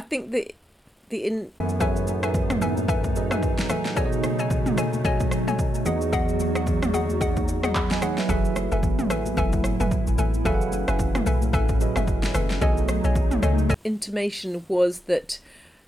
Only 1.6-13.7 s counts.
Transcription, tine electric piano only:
Already playing: F#3 F#4 G#4 A4 B4 E5
1.79 F#3 F#4 G#4 A4 B4 C#5
3.15 F#3 F#4 G#4 A4 B4 D#5
3.96 B3 F#4 G#4 A4 C#5 D5
4.05 D#5
5.85 E3 B3 F#4 G#4 D#5
7.76 F#5 B5
7.92 D#5 G#5
8.03 C#5 F#5
8.18 B4 E5
8.28 F#3 F#4 G#4 A4 B4 E5
10.44 F#3 F#4 G#4 A4 B4 F5
10.54 F#5
11.80 F#3 F#4 G#4 A4 B4 D#5
12.61 B3 F#4 G#4 A4 C#5 D#5

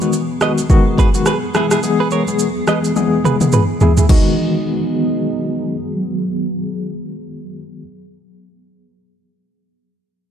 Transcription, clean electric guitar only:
0.42 B4 D#5
0.99 G#4 B4
1.27 G#4 B4
1.56 E4 G#4
1.72 E4 G#4
2.00 G#4 B4
2.12 A#4 C#5
2.69 B4 D#5
3.25 G#4 B4
3.54 G#4 B4
3.82 E4 G#4
3.98 E4 G#4
4.10 D#4

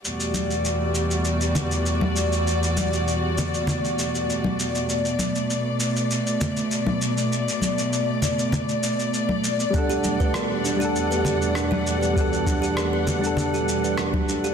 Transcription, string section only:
0.04 E2 B2 G3 A3 F#4 D5
4.88 D5
9.74 E2 G3 F#5

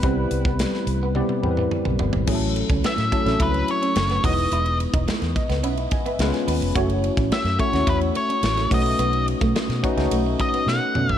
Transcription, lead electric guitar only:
2.86 E5
3.42 B4
3.71 C#5
4.25 D#5
7.33 E5
7.60 C#5
7.89 B4
8.17 C#5
8.74 D#5
10.41 D#5
10.68 F#5
11.13 E5

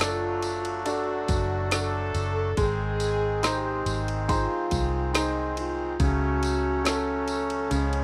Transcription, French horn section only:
0.01 F4
0.86 F#4
1.71 A4
2.58 G#4
3.43 G4
4.29 F4
5.15 D#4
5.58 F4
6.01 F#4
6.85 A4
7.71 C#4

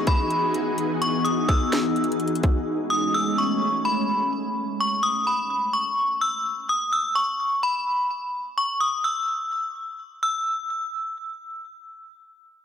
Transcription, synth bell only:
0.07 B5
1.02 C#6
1.25 D#6
1.48 E6
2.90 D#6
3.14 E6
3.38 C#6
3.85 B5
4.81 C#6
5.03 D#6
5.27 B5
5.73 C#6
6.21 E6
6.69 D#6
6.93 E6
7.15 C#6
7.63 B5
8.58 C#6
8.81 D#6
9.04 E6
10.23 E6

